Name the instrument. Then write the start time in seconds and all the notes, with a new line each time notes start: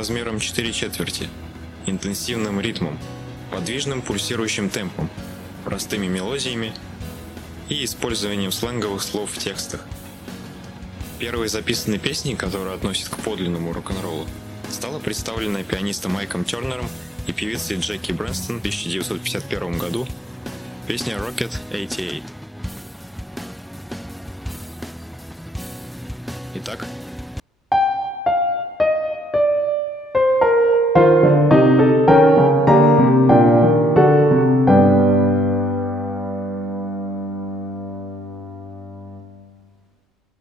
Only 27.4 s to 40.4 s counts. grand piano
27.72 G5
28.26 F5
28.80 D#5
29.34 D5
30.15 C5
30.41 A#4
30.95 D#3 F4 C5
31.23 D3
31.51 C3 D#4 G4 D#5
31.79 A4
32.08 D#3 C#4 A#4 G5
32.37 C#3
32.67 D3 A#3 G4 A#5
32.98 C3
33.29 A#2 D4 G5
33.63 D#3
33.96 D3 F#4 A4 F#5
34.31 C3
34.67 G2 G3 B3 D4 B4 G5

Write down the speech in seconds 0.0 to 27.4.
размером 4 четверти, интенсивным ритмом, подвижным пульсирующим темпом, простыми мелодиями и использованием сленговых слов в текстах. Первые записанные песни, которые относят к подлинному рок-н-роллу, стала представлена пианистом Майком Тернером и певицей Джеки Брэнстон в 1951 году песня Rocket 88. Итак,